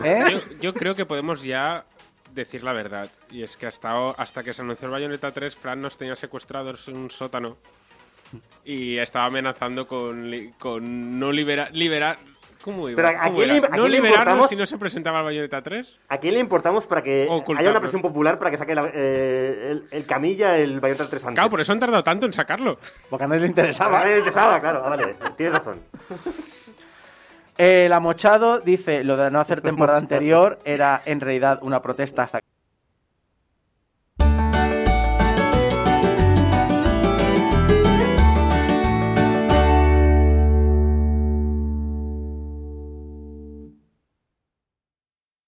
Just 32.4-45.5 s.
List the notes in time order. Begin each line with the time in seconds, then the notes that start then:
34.19 D2 D3 D4
34.38 A3
34.52 D3 A3 D4 F#4 D5 F#5
34.71 D4
34.86 A1 A2 D4 D5 F#5
35.04 D4
35.19 D3 A3 D4 F#4 D5 F#5
35.37 D4 F#4 A4 C#5
35.52 B1 B2 B3 F#4 B4
35.70 B3 A4 C#5
35.85 D3 B3 D4 F#4 A4 D5 F#5
36.03 D4 E4 G4
36.18 F#1 F#2 D4 F#4
36.36 C#4 D4 E4
36.52 B2 B3 D#4 F#4 D5 F#5
36.69 B3 D4
36.85 A1 A2 G3 C#4 E4
37.03 C#4 E4 G4
37.18 E3 G3 A3 C#4 E4 G4 B4 C#5 G5
37.36 C#4 E4 F#4 A4
37.51 E1 E2 G3 E4 G4
37.69 E4 G4 G#4
37.84 E3 G3 A3 C#4 E4 A4 C#5 G5
38.01 C#4 G4 B4
38.17 D2 D3 A3 F#4 A4
38.35 D4 E4 G4
38.50 D3 A3 D4 F#4 D5 F#5
38.69 D4 F#4
38.84 A1 A2 A3
39.02 D4
39.16 D3 A3 D4 F#4 D5 F#5
39.35 D4
39.48 D2 D3 A3 D4 F#4 D5 F#5
39.52 F#4 A4